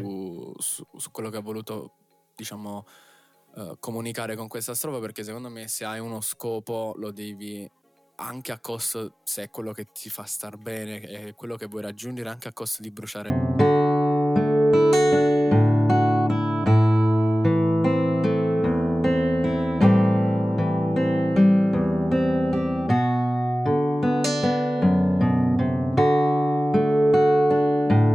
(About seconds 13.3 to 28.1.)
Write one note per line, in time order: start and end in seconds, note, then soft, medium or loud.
13.30 13.54 F#2 medium
13.30 13.58 C3 medium
13.30 13.58 D3 medium
13.30 13.54 B3 medium
13.30 13.59 D4 soft
13.30 13.58 F#4 medium
13.59 16.67 D3 medium
13.59 14.73 F#4 medium
14.36 17.86 A3 medium
14.73 14.93 E4 medium
14.93 15.88 F#4 medium
15.12 16.62 D4 medium
15.51 16.65 A2 medium
15.89 16.28 F#4 medium
16.30 16.65 E4 medium
16.66 18.62 A2 medium
16.66 19.41 E4 medium
17.45 19.76 E3 medium
17.84 19.02 C4 medium
18.24 19.76 A3 medium
18.64 19.82 E2 medium
19.04 19.77 C4 medium
19.44 19.83 E4 soft
19.81 21.74 A2 medium
19.81 20.57 E3 medium
19.81 21.35 G3 medium
19.81 20.95 C4 soft
19.81 22.52 G4 medium
20.58 22.85 E3 medium
20.96 22.10 C4 soft
21.36 22.90 G3 soft
21.73 22.89 E2 medium
22.11 22.84 C4 soft
22.53 22.86 G4 medium
22.89 23.66 B2 medium
22.89 25.92 F#4 medium
23.65 25.96 D3 medium
24.03 24.24 B3 medium
24.24 25.97 D4 soft
24.43 25.92 B3 medium
24.82 25.92 F#2 medium
25.21 25.58 B2 medium
25.59 25.97 C3 medium
25.97 28.15 D3 medium
25.97 27.12 F#4 medium
26.74 28.15 A3 soft
27.14 28.15 F#4 medium
27.50 28.15 D4 soft
27.90 28.15 A2 medium